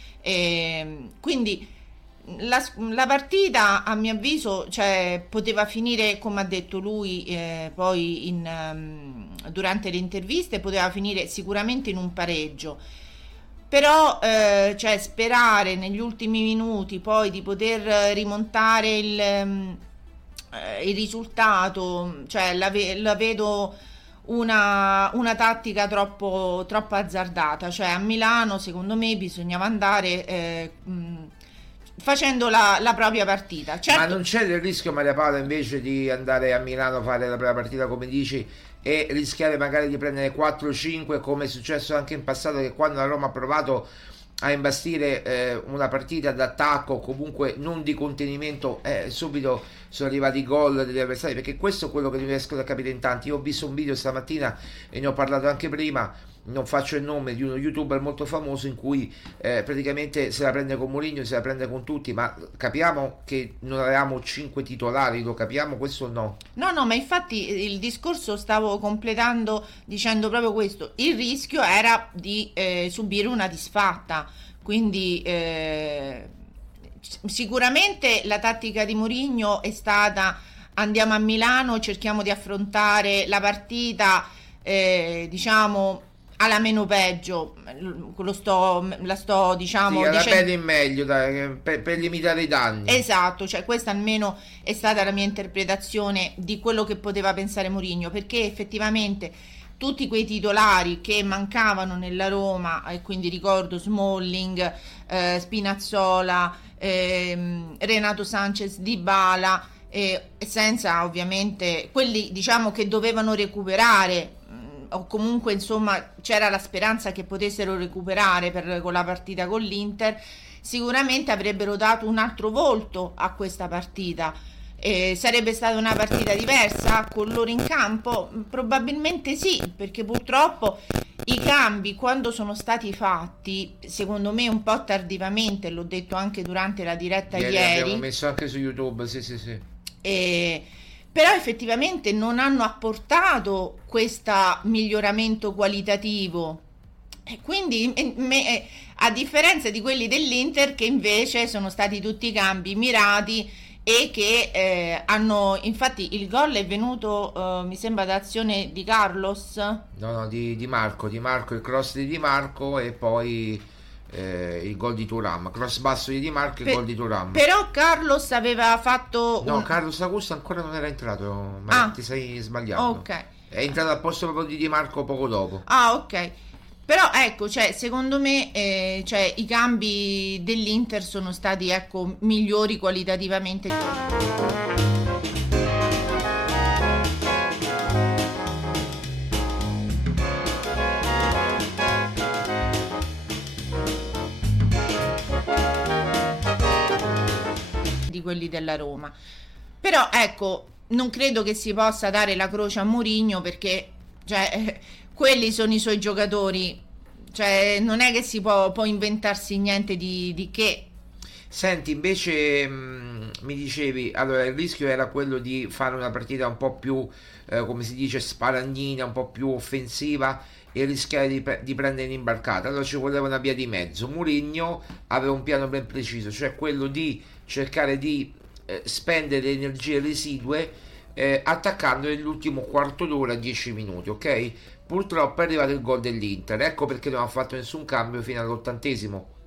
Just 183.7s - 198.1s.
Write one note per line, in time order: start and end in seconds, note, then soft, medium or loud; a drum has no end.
183.70 183.91 F#2 loud
183.70 183.85 D#4 medium
183.80 183.88 F3 loud
183.80 183.88 C4 medium
183.80 183.97 C#4 loud
183.80 183.88 D#4 medium
183.80 183.88 A4 loud
183.80 ride medium
183.91 184.19 F2 medium
183.91 snare soft
183.95 184.11 C4 medium
184.08 184.47 F3 loud
184.08 184.25 A#3 medium
184.08 184.46 C4 medium
184.08 184.47 D#4 medium
184.08 184.46 A4 loud
184.08 kick medium
184.08 ride medium
184.20 184.47 A2 loud
184.20 184.39 A3 medium
184.20 snare medium
184.20 hi-hat pedal medium
184.20 ride medium
184.38 184.53 F#3 medium
184.38 184.48 G#3 medium
184.38 184.48 A#3 medium
184.38 184.48 C#4 medium
184.38 184.48 F4 medium
184.38 184.48 A#4 medium
184.38 ride medium
184.48 184.75 A#2 loud
184.48 ride medium
184.52 184.67 G#3 loud
184.64 184.74 F3 medium
184.64 185.03 G#3 loud
184.64 185.03 C#4 loud
184.64 185.03 F4 loud
184.64 185.03 A#4 loud
184.76 185.04 G#2 loud
184.76 snare medium
184.76 hi-hat pedal medium
184.76 ride medium
184.95 ride medium
185.04 185.32 D#2 medium
185.04 185.17 G3 loud
185.04 185.17 C#4 loud
185.04 185.17 F4 medium
185.04 185.17 C5 loud
185.23 snare medium
185.33 185.60 C2 loud
185.33 snare medium
185.33 hi-hat pedal medium
185.51 185.62 G#3 medium
185.51 185.62 C4 medium
185.51 185.62 D#4 medium
185.51 185.62 F#4 medium
185.51 185.62 C5 medium
185.51 kick medium
185.51 crash medium
185.61 185.89 G#1 medium
185.61 186.05 F#3 medium
185.61 186.05 C4 medium
185.61 186.06 C4 medium
185.61 186.05 D#4 medium
185.61 186.06 D#5 loud
185.65 186.06 F#4 medium
185.65 186.06 G#4 medium
185.79 185.88 G#3 loud
185.79 185.88 D#4 medium
185.79 185.87 F#4 medium
185.79 185.87 C5 loud
185.79 snare medium
185.90 186.18 F#1 loud
185.90 snare medium
185.90 hi-hat pedal medium
185.90 ride medium
186.08 186.16 G#3 loud
186.08 186.20 C4 medium
186.08 186.16 D#4 loud
186.08 186.20 D#4 medium
186.08 186.21 D#4 medium
186.08 186.16 F#4 loud
186.08 186.20 F#4 medium
186.08 186.21 G#4 medium
186.08 186.16 C5 loud
186.08 186.21 C5 medium
186.08 186.21 F#5 loud
186.08 ride medium
186.19 186.46 A#1 medium
186.19 186.47 C3 medium
186.19 186.47 D#3 medium
186.19 186.47 G#3 loud
186.19 ride medium
186.23 186.48 F#4 medium
186.23 186.48 C5 medium
186.23 186.48 D#5 medium
186.23 186.48 G#5 loud
186.46 186.75 C2 loud
186.46 186.76 D#3 medium
186.46 186.77 F#3 medium
186.46 186.77 A#3 loud
186.46 186.78 G#4 medium
186.46 186.77 D#5 loud
186.46 186.77 F#5 loud
186.46 snare medium
186.46 hi-hat pedal medium
186.46 ride medium
186.50 186.78 A#5 loud
186.65 ride medium
186.75 187.03 C#2 medium
186.75 187.03 B2 loud
186.75 187.03 F3 medium
186.75 187.03 G#3 medium
186.75 ride medium
186.80 187.04 F4 medium
186.80 187.04 B4 loud
186.80 187.05 C#5 medium
186.80 187.05 G#5 loud
187.03 187.31 D#2 loud
187.03 snare medium
187.03 hi-hat pedal medium
187.03 ride medium
187.21 187.49 B2 medium
187.21 187.49 F3 medium
187.21 187.49 G#3 medium
187.21 187.50 F4 medium
187.21 187.50 B4 medium
187.21 187.50 C#5 medium
187.21 snare medium
187.21 ride medium
187.25 187.50 G#5 loud
187.32 187.59 F2 medium
187.50 snare medium
187.60 187.88 A#2 loud
187.60 187.88 G#3 medium
187.60 187.88 B3 medium
187.60 187.88 F4 medium
187.60 snare medium
187.60 hi-hat pedal medium
187.60 ride medium
187.65 187.90 C#4 medium
187.65 187.90 G#4 medium
187.65 187.90 B4 medium
187.65 187.90 F5 medium
187.78 188.16 F#3 loud
187.78 188.16 C4 loud
187.78 188.16 D#4 medium
187.78 188.16 G#4 loud
187.78 ride medium
187.88 188.16 G#2 medium
187.88 188.33 C4 medium
187.88 188.33 D#4 medium
187.88 188.33 F#4 medium
187.88 ride medium
187.94 188.34 D#4 medium
187.94 188.34 G#4 medium
187.94 188.34 C5 medium
187.94 188.34 F#5 medium
188.17 188.33 F2 loud
188.17 snare medium
188.17 hi-hat pedal medium
188.17 ride medium
188.34 188.61 F#3 loud
188.34 188.62 C4 loud
188.34 188.61 D#4 medium
188.34 188.62 G#4 loud
188.34 muted upright bass stroke soft
188.46 188.73 D#2 loud
188.46 ride medium
188.62 189.01 F#3 loud
188.62 189.01 C4 medium
188.62 189.01 D#4 medium
188.62 189.01 G#4 loud
188.74 189.02 C#2 loud
188.74 snare medium
188.74 hi-hat pedal medium
188.74 ride medium
188.92 ride medium
189.03 189.31 C2 medium
189.03 ride medium
189.31 189.59 A#1 loud
189.31 189.74 F#3 loud
189.31 189.74 C4 medium
189.31 189.74 D#4 loud
189.31 189.74 G#4 loud
189.31 snare medium
189.31 hi-hat pedal medium
189.31 ride medium
189.49 ride soft
189.59 189.87 G#1 medium
189.59 ride medium
189.88 190.16 C2 medium
189.88 hi-hat pedal medium
189.88 high tom medium
190.06 high tom medium
190.17 190.44 C#2 loud
190.17 190.60 F3 medium
190.17 190.60 G#3 medium
190.17 190.61 B3 medium
190.17 190.60 C#4 medium
190.17 190.61 F4 medium
190.17 190.61 G#4 medium
190.17 190.61 C#5 medium
190.17 kick medium
190.17 crash medium
190.45 190.72 A#1 loud
190.45 snare medium
190.45 hi-hat pedal medium
190.45 ride medium
190.63 190.74 G#3 medium
190.63 190.74 B3 medium
190.63 190.75 C#4 medium
190.63 190.75 F4 medium
190.63 190.75 G#4 medium
190.63 190.75 B4 medium
190.63 190.75 F5 loud
190.63 ride medium
190.73 191.01 B1 medium
190.73 191.01 B2 medium
190.73 191.01 F3 medium
190.73 191.01 G#3 medium
190.73 191.02 C#5 medium
190.73 191.02 G#5 loud
190.77 191.02 F4 medium
190.77 191.02 B4 loud
191.01 191.29 C#2 loud
191.01 191.30 B2 medium
191.01 191.29 F3 medium
191.01 191.31 A#3 loud
191.01 191.32 G#4 medium
191.01 191.32 F5 loud
191.01 snare medium
191.01 hi-hat pedal medium
191.01 ride medium
191.05 191.32 C#5 medium
191.05 191.32 A#5 loud
191.12 snare soft
191.20 191.57 F3 loud
191.20 191.57 B3 medium
191.20 191.57 C#4 medium
191.20 191.57 G#4 loud
191.20 snare medium
191.20 ride medium
191.30 191.58 F2 loud
191.30 191.57 B2 loud
191.30 191.57 F3 loud
191.30 191.57 G#3 medium
191.30 191.59 F4 medium
191.30 191.59 B4 medium
191.30 191.59 C#5 loud
191.30 191.59 G#5 loud
191.30 ride medium
191.49 ride medium
191.58 191.86 F#2 loud
191.58 snare medium
191.58 hi-hat pedal medium
191.58 ride medium
191.76 192.03 B2 medium
191.76 192.03 F3 medium
191.76 192.03 G#3 medium
191.76 192.04 F4 medium
191.76 192.04 B4 medium
191.76 192.04 C#5 loud
191.76 192.04 G#5 loud
191.76 ride medium
191.87 192.15 G#2 loud
191.87 ride medium
192.16 192.43 A#2 loud
192.16 192.43 G#3 medium
192.16 192.43 B3 medium
192.16 192.44 C#4 medium
192.16 192.43 F4 medium
192.16 192.44 G#4 medium
192.16 192.44 B4 medium
192.16 192.44 F5 medium
192.16 snare medium
192.16 hi-hat pedal medium
192.16 ride medium
192.34 snare soft
192.34 ride medium
192.44 192.71 G#2 medium
192.44 192.87 C4 medium
192.44 192.87 D#4 medium
192.44 192.88 D#4 medium
192.44 192.87 F#4 medium
192.44 192.88 G#4 medium
192.44 192.88 C5 medium
192.44 192.88 F#5 loud
192.44 ride medium
192.62 kick medium
192.72 192.99 F2 loud
192.72 snare medium
192.72 hi-hat pedal medium
192.72 ride medium
192.91 192.98 F#3 loud
192.91 192.98 C4 medium
192.91 192.98 D#4 loud
192.91 192.98 G#4 loud
193.00 193.28 D#2 medium
193.00 ride medium
193.28 193.56 C#2 medium
193.28 snare medium
193.28 hi-hat pedal medium
193.28 ride medium
193.47 ride medium
193.57 193.84 C2 medium
193.57 ride medium
193.72 194.11 F#3 loud
193.72 194.11 C4 loud
193.72 194.12 D#4 loud
193.72 194.11 A#4 loud
193.85 194.13 A#1 loud
193.85 snare medium
193.85 hi-hat pedal medium
193.85 ride medium
194.14 194.42 F1 medium
194.14 194.26 F3 medium
194.14 194.26 C#4 medium
194.14 194.26 D#4 medium
194.14 194.26 A4 loud
194.14 ride medium
194.42 194.70 G#1 loud
194.42 hi-hat pedal medium
194.42 high tom medium
194.60 high tom medium
194.71 194.98 A#1 medium
194.71 194.88 G#3 medium
194.71 194.88 C#4 medium
194.71 194.88 F4 medium
194.71 kick medium
194.71 crash medium
194.75 194.90 C#4 medium
194.75 194.89 G#4 medium
194.75 194.90 A#4 medium
194.75 194.89 F5 medium
194.89 195.15 F3 medium
194.89 195.15 G#3 medium
194.89 195.17 C#4 medium
194.89 195.16 D#4 medium
194.89 195.17 G#4 medium
194.89 195.17 D#5 medium
194.89 snare loud
194.89 ride medium
194.93 195.17 A#4 medium
194.99 195.09 C2 loud
194.99 hi-hat pedal medium
195.09 195.18 A#1 medium
195.18 195.27 G#1 medium
195.18 ride medium
195.28 195.44 C#2 loud
195.28 195.37 F3 medium
195.28 195.37 G#3 medium
195.28 195.39 A#3 medium
195.28 195.37 C#4 medium
195.28 195.39 F4 medium
195.28 195.39 G#4 medium
195.28 195.39 C#5 medium
195.46 195.83 G#3 medium
195.46 195.83 C#4 medium
195.46 195.84 C#4 medium
195.46 195.83 F4 loud
195.46 195.84 G#4 medium
195.46 195.84 A#4 medium
195.46 195.84 F5 loud
195.56 195.84 D2 loud
195.56 snare medium
195.56 hi-hat pedal medium
195.56 ride medium
195.74 ride medium
195.85 196.13 D#2 loud
195.85 196.01 A#3 medium
195.85 196.01 C#4 loud
195.85 196.03 D#4 medium
195.85 196.01 G4 medium
195.85 196.03 A#4 medium
195.85 196.03 C#5 medium
195.85 196.03 G5 loud
195.85 ride medium
196.02 196.29 A#3 medium
196.02 196.29 C#4 medium
196.02 196.30 D#4 medium
196.02 196.29 F4 medium
196.02 196.30 A#4 medium
196.02 196.30 C#5 medium
196.02 196.30 F5 loud
196.13 196.23 F2 loud
196.13 snare medium
196.13 hi-hat pedal medium
196.13 ride medium
196.23 196.31 D#2 medium
196.32 196.41 C#2 medium
196.41 196.69 G2 medium
196.41 196.52 G3 medium
196.41 196.52 A#3 medium
196.41 196.52 C#4 medium
196.41 196.52 D#4 medium
196.41 196.52 G4 medium
196.41 196.52 A#4 medium
196.41 196.52 D#5 loud
196.41 ride medium
196.59 196.87 C#3 loud
196.59 196.86 G3 loud
196.59 196.87 A#3 loud
196.59 196.87 G4 loud
196.59 196.87 C#5 loud
196.59 196.87 D#5 loud
196.59 196.87 A#5 loud
196.59 kick loud
196.59 crash medium
196.70 196.98 A#2 loud
196.70 hi-hat pedal medium
196.87 197.25 F#3 medium
196.87 196.94 A#3 medium
196.87 197.26 C4 medium
196.87 196.94 C#4 medium
196.87 197.25 D#4 medium
196.87 196.95 D#4 medium
196.87 196.94 G4 medium
196.87 197.25 G#4 loud
196.87 196.95 A#4 medium
196.87 196.95 C#5 medium
196.87 196.95 G5 medium
196.87 ride medium
196.99 197.27 G#2 loud
196.99 197.53 C3 medium
196.99 197.53 D#3 loud
196.99 197.53 G#3 medium
196.99 197.54 F#4 medium
196.99 197.54 C5 medium
196.99 197.54 D#5 medium
196.99 197.54 G#5 loud
196.99 ride medium
197.16 ride medium
197.27 197.55 F#2 loud
197.27 snare medium
197.27 hi-hat pedal medium
197.27 ride medium
197.44 197.52 F3 loud
197.44 197.52 C4 medium
197.44 197.52 D#4 loud
197.44 197.52 A4 loud
197.56 197.83 F2 medium
197.56 snare soft
197.56 ride medium
197.74 197.82 F3 loud
197.74 197.82 C4 medium
197.74 197.82 D#4 medium
197.74 197.81 A4 loud
197.74 kick medium
197.84 198.09 C2 loud
197.84 snare medium
197.84 hi-hat pedal medium
197.84 ride medium
198.02 ride medium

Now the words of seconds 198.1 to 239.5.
di quelli della Roma. Però ecco, non credo che si possa dare la croce a Mourinho perché cioè, quelli sono i suoi giocatori. Cioè, non è che si può, può inventarsi niente di, di che. Senti, invece mh, mi dicevi, allora il rischio era quello di fare una partita un po' più, eh, come si dice, sparagnina, un po' più offensiva e rischiare di, di prendere l'imbarcata. Allora ci voleva una via di mezzo. Murigno aveva un piano ben preciso, cioè quello di cercare di eh, spendere energie residue eh, attaccando nell'ultimo quarto d'ora 10 minuti, ok? Purtroppo è arrivato il gol dell'Inter, ecco perché non ha fatto nessun cambio fino all'ottantesimo